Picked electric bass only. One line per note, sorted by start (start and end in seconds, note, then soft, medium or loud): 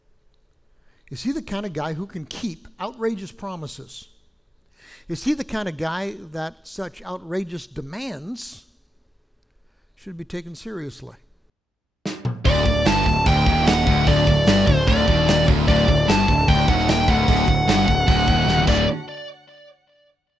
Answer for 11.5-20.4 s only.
12.45 12.64 D1 medium
12.66 12.85 D1 medium
12.86 13.05 G1 loud
13.06 13.25 D1 medium
13.26 13.45 D1 loud
13.46 13.84 D#1 loud
13.87 14.06 D1 medium
14.07 14.26 D1 loud
14.27 14.46 D1 medium
14.48 14.67 G1 loud
14.67 14.86 D1 medium
14.87 15.07 D1 loud
15.08 15.45 D#1 medium
15.48 15.67 D1 loud
15.68 15.87 D1 medium
15.88 16.07 D1 medium
16.08 16.27 G1 loud
16.28 16.47 D1 medium
16.48 16.67 D1 loud
16.68 17.05 D#1 medium
17.08 17.27 D1 medium
17.28 17.47 D1 loud
17.48 17.66 D1 medium
17.68 17.86 G1 loud
17.88 18.06 D1 medium
18.08 18.26 D1 loud
18.28 18.46 D#1 medium
18.46 18.65 D#1 medium
18.67 18.86 D1 medium